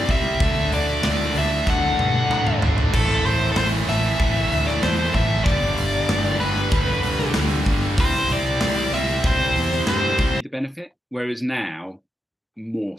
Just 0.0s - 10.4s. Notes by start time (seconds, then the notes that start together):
Already playing: C3 G3 C4 E4 D5
0.09 C2 C3 G3 C4 E5, kick, open hi-hat
0.40 D2 D3 F#3 A3 D4, kick, open hi-hat
0.72 D2 D5, open hi-hat
1.03 D2 D3 A3 D4 D5, snare, open hi-hat
1.35 D2 D3 A3 D4 E5, open hi-hat
1.67 D2 D3 F#3 A3 D4 F#5, kick, snare
1.99 G2, high tom
2.29 A2 D3 A3 D4, mid tom
2.47 mid tom
2.61 G#1 D3 A3 D4, floor tom
2.78 floor tom
2.93 A1 A2 E3 A3 C4 E4 A4, kick, crash
3.25 A1 C5, open hi-hat
3.52 A4
3.56 A1 A2 E3 A3 C5, snare, open hi-hat
3.88 A1 A2 E3 A3 E5, snare, open hi-hat
4.19 A1 A2 E3 A3 C4 E4, kick, open hi-hat
4.52 D2, open hi-hat
4.67 D5, snare
4.83 E2 A2 E3 A3 C5, snare, open hi-hat
5.14 A1 A2 E3 A3 E5, kick, open hi-hat
5.44 G1 G2 D3 G3 B3 D4 D5, kick, open hi-hat
5.77 G1, open hi-hat
6.09 G1 G2 D3 G3, snare, open hi-hat
6.40 G1 G2 D3 G3 B4, open hi-hat
6.71 G1 G2 D3 G3 B3 D4, kick, open hi-hat
7.03 C2, open hi-hat
7.19 snare
7.34 D2 G2 D3 G3, snare, open hi-hat
7.65 G1 G2 D3 G3, kick, open hi-hat
7.98 C2 C3 G3 C4 E4 C5, kick, open hi-hat
8.29 C2 D5, open hi-hat
8.61 C2 C3 G3 C4, snare, open hi-hat
8.92 C2 C3 G3 C4 E5, snare, open hi-hat
9.23 C2 C3 G3 C4 E4 C5, kick, open hi-hat
9.56 E2, open hi-hat
9.71 snare
9.87 G2 C3 G3 C4 C5, snare
10.18 C2 C3 G3 C4, kick, open hi-hat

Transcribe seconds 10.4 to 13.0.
the benefit. Whereas now, more